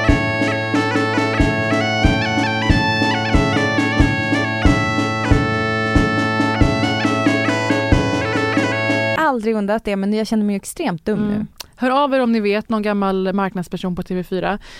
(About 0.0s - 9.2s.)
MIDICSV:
0, 0, Header, 1, 3, 480
1, 0, Start_track
1, 0, Key_signature, 3, "major"
1, 0, Tempo, 434783
1, 98, Time_signature, 6, 3, 24, 8
1, 10112, End_track
2, 0, Start_track
2, 0, Title_t, "Bagpipes"
2, 0, Program_c, 0, 109
2, 0, Note_on_c, 0, 45, 89
2, 0, Note_on_c, 0, 57, 89
2, 49, Note_on_c, 0, 76, 99
2, 90, Note_off_c, 0, 76, 0
2, 90, Note_on_c, 0, 73, 99
2, 529, Note_off_c, 0, 73, 0
2, 529, Note_on_c, 0, 76, 95
2, 573, Note_off_c, 0, 76, 0
2, 573, Note_on_c, 0, 73, 95
2, 831, Note_off_c, 0, 73, 0
2, 831, Note_on_c, 0, 69, 93
2, 1008, Note_off_c, 0, 69, 0
2, 1008, Note_on_c, 0, 71, 86
2, 1057, Note_off_c, 0, 71, 0
2, 1057, Note_on_c, 0, 69, 86
2, 1258, Note_off_c, 0, 69, 0
2, 1258, Note_on_c, 0, 71, 96
2, 1299, Note_off_c, 0, 71, 0
2, 1299, Note_on_c, 0, 69, 96
2, 1481, Note_off_c, 0, 69, 0
2, 1481, Note_on_c, 0, 76, 96
2, 1523, Note_off_c, 0, 76, 0
2, 1523, Note_on_c, 0, 73, 96
2, 1886, Note_off_c, 0, 73, 0
2, 1886, Note_on_c, 0, 76, 93
2, 1996, Note_off_c, 0, 76, 0
2, 1996, Note_on_c, 0, 78, 108
2, 2245, Note_off_c, 0, 78, 0
2, 2245, Note_on_c, 0, 79, 114
2, 2449, Note_off_c, 0, 79, 0
2, 2449, Note_on_c, 0, 81, 101
2, 2488, Note_off_c, 0, 81, 0
2, 2488, Note_on_c, 0, 78, 101
2, 2687, Note_off_c, 0, 78, 0
2, 2687, Note_on_c, 0, 81, 112
2, 2724, Note_on_c, 0, 79, 112
2, 2725, Note_off_c, 0, 81, 0
2, 2891, Note_off_c, 0, 79, 0
2, 2891, Note_on_c, 0, 83, 78
2, 2979, Note_off_c, 0, 83, 0
2, 2979, Note_on_c, 0, 81, 123
2, 3432, Note_off_c, 0, 81, 0
2, 3432, Note_on_c, 0, 83, 101
2, 3468, Note_off_c, 0, 83, 0
2, 3468, Note_on_c, 0, 78, 101
2, 3592, Note_off_c, 0, 78, 0
2, 3592, Note_on_c, 0, 81, 79
2, 3637, Note_off_c, 0, 81, 0
2, 3637, Note_on_c, 0, 78, 79
2, 3690, Note_off_c, 0, 78, 0
2, 3690, Note_on_c, 0, 76, 114
2, 3894, Note_off_c, 0, 76, 0
2, 3894, Note_on_c, 0, 78, 100
2, 3936, Note_off_c, 0, 78, 0
2, 3936, Note_on_c, 0, 74, 100
2, 4173, Note_off_c, 0, 74, 0
2, 4173, Note_on_c, 0, 73, 104
2, 4332, Note_off_c, 0, 73, 0
2, 4332, Note_on_c, 0, 74, 83
2, 4428, Note_off_c, 0, 74, 0
2, 4428, Note_on_c, 0, 73, 112
2, 4802, Note_off_c, 0, 73, 0
2, 4802, Note_on_c, 0, 74, 85
2, 4907, Note_off_c, 0, 74, 0
2, 4907, Note_on_c, 0, 73, 92
2, 5103, Note_off_c, 0, 73, 0
2, 5103, Note_on_c, 0, 78, 108
2, 5145, Note_off_c, 0, 78, 0
2, 5145, Note_on_c, 0, 76, 108
2, 5793, Note_off_c, 0, 76, 0
2, 5793, Note_on_c, 0, 71, 67
2, 5871, Note_off_c, 0, 71, 0
2, 5871, Note_on_c, 0, 69, 88
2, 7233, Note_off_c, 0, 69, 0
2, 7233, Note_on_c, 0, 78, 76
2, 7296, Note_off_c, 0, 78, 0
2, 7296, Note_on_c, 0, 76, 120
2, 7543, Note_off_c, 0, 76, 0
2, 7543, Note_on_c, 0, 78, 100
2, 7732, Note_off_c, 0, 78, 0
2, 7732, Note_on_c, 0, 81, 106
2, 7773, Note_off_c, 0, 81, 0
2, 7773, Note_on_c, 0, 76, 106
2, 8020, Note_off_c, 0, 76, 0
2, 8020, Note_on_c, 0, 73, 111
2, 8225, Note_off_c, 0, 73, 0
2, 8225, Note_on_c, 0, 76, 107
2, 8267, Note_off_c, 0, 76, 0
2, 8267, Note_on_c, 0, 71, 107
2, 8498, Note_off_c, 0, 71, 0
2, 8498, Note_on_c, 0, 73, 107
2, 8747, Note_off_c, 0, 73, 0
2, 8747, Note_on_c, 0, 71, 104
2, 9067, Note_off_c, 0, 71, 0
2, 9067, Note_on_c, 0, 73, 91
2, 9110, Note_off_c, 0, 73, 0
2, 9110, Note_on_c, 0, 69, 91
2, 9197, Note_off_c, 0, 69, 0
2, 9197, Note_on_c, 0, 71, 96
2, 9239, Note_off_c, 0, 71, 0
2, 9239, Note_on_c, 0, 69, 96
2, 9420, Note_off_c, 0, 69, 0
2, 9420, Note_on_c, 0, 76, 109
2, 9461, Note_off_c, 0, 76, 0
2, 9461, Note_on_c, 0, 73, 109
2, 9532, Note_off_c, 0, 73, 0
2, 9532, Note_on_c, 0, 71, 96
2, 9626, Note_off_c, 0, 71, 0
2, 9626, Note_on_c, 0, 73, 121
2, 10112, Note_off_c, 0, 45, 0
2, 10112, Note_off_c, 0, 57, 0
2, 10112, Note_off_c, 0, 73, 0
2, 10112, End_track
3, 0, Start_track
3, 0, Title_t, "Drums"
3, 94, Note_on_c, 9, 35, 57
3, 94, Note_on_c, 9, 38, 84
3, 204, Note_off_c, 9, 35, 0
3, 204, Note_off_c, 9, 38, 0
3, 455, Note_on_c, 9, 38, 75
3, 566, Note_off_c, 9, 38, 0
3, 814, Note_on_c, 9, 38, 88
3, 925, Note_off_c, 9, 38, 0
3, 1053, Note_on_c, 9, 38, 71
3, 1163, Note_off_c, 9, 38, 0
3, 1296, Note_on_c, 9, 38, 72
3, 1407, Note_off_c, 9, 38, 0
3, 1541, Note_on_c, 9, 35, 49
3, 1541, Note_on_c, 9, 38, 76
3, 1651, Note_off_c, 9, 35, 0
3, 1651, Note_off_c, 9, 38, 0
3, 1782, Note_on_c, 9, 38, 26
3, 1892, Note_off_c, 9, 38, 0
3, 1900, Note_on_c, 9, 38, 69
3, 2011, Note_off_c, 9, 38, 0
3, 2256, Note_on_c, 9, 35, 53
3, 2256, Note_on_c, 9, 38, 92
3, 2366, Note_off_c, 9, 35, 0
3, 2366, Note_off_c, 9, 38, 0
3, 2621, Note_on_c, 9, 38, 65
3, 2732, Note_off_c, 9, 38, 0
3, 2974, Note_on_c, 9, 35, 52
3, 2974, Note_on_c, 9, 38, 81
3, 3084, Note_off_c, 9, 35, 0
3, 3084, Note_off_c, 9, 38, 0
3, 3330, Note_on_c, 9, 38, 74
3, 3440, Note_off_c, 9, 38, 0
3, 3689, Note_on_c, 9, 35, 54
3, 3689, Note_on_c, 9, 38, 96
3, 3800, Note_off_c, 9, 35, 0
3, 3800, Note_off_c, 9, 38, 0
3, 3931, Note_on_c, 9, 38, 72
3, 4042, Note_off_c, 9, 38, 0
3, 4174, Note_on_c, 9, 38, 79
3, 4285, Note_off_c, 9, 38, 0
3, 4411, Note_on_c, 9, 35, 59
3, 4411, Note_on_c, 9, 38, 94
3, 4522, Note_off_c, 9, 35, 0
3, 4522, Note_off_c, 9, 38, 0
3, 4655, Note_on_c, 9, 38, 27
3, 4765, Note_off_c, 9, 38, 0
3, 4772, Note_on_c, 9, 38, 77
3, 4882, Note_off_c, 9, 38, 0
3, 5134, Note_on_c, 9, 35, 58
3, 5134, Note_on_c, 9, 38, 102
3, 5245, Note_off_c, 9, 35, 0
3, 5245, Note_off_c, 9, 38, 0
3, 5497, Note_on_c, 9, 38, 69
3, 5607, Note_off_c, 9, 38, 0
3, 5861, Note_on_c, 9, 35, 61
3, 5861, Note_on_c, 9, 38, 92
3, 5971, Note_off_c, 9, 35, 0
3, 5971, Note_off_c, 9, 38, 0
3, 6099, Note_on_c, 9, 38, 25
3, 6209, Note_off_c, 9, 38, 0
3, 6463, Note_on_c, 9, 38, 28
3, 6573, Note_off_c, 9, 38, 0
3, 6573, Note_on_c, 9, 35, 54
3, 6573, Note_on_c, 9, 38, 95
3, 6683, Note_off_c, 9, 35, 0
3, 6683, Note_off_c, 9, 38, 0
3, 6819, Note_on_c, 9, 38, 71
3, 6929, Note_off_c, 9, 38, 0
3, 7062, Note_on_c, 9, 38, 74
3, 7172, Note_off_c, 9, 38, 0
3, 7297, Note_on_c, 9, 35, 61
3, 7297, Note_on_c, 9, 38, 96
3, 7407, Note_off_c, 9, 35, 0
3, 7407, Note_off_c, 9, 38, 0
3, 7538, Note_on_c, 9, 38, 79
3, 7649, Note_off_c, 9, 38, 0
3, 7780, Note_on_c, 9, 38, 87
3, 7891, Note_off_c, 9, 38, 0
3, 8018, Note_on_c, 9, 38, 104
3, 8129, Note_off_c, 9, 38, 0
3, 8259, Note_on_c, 9, 38, 75
3, 8369, Note_off_c, 9, 38, 0
3, 8503, Note_on_c, 9, 38, 85
3, 8613, Note_off_c, 9, 38, 0
3, 8742, Note_on_c, 9, 35, 61
3, 8742, Note_on_c, 9, 38, 103
3, 8853, Note_off_c, 9, 35, 0
3, 8853, Note_off_c, 9, 38, 0
3, 8975, Note_on_c, 9, 38, 74
3, 9085, Note_off_c, 9, 38, 0
3, 9221, Note_on_c, 9, 38, 75
3, 9332, Note_off_c, 9, 38, 0
3, 9460, Note_on_c, 9, 38, 94
3, 9570, Note_off_c, 9, 38, 0
3, 9818, Note_on_c, 9, 38, 71
3, 9929, Note_off_c, 9, 38, 0
3, 10112, End_track
0, 0, End_of_file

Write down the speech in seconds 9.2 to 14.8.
aldrig undrat det, men jag känner mig extremt dum Mm. nu. Hör av er om ni vet, någon gammal marknadsperson på TV4.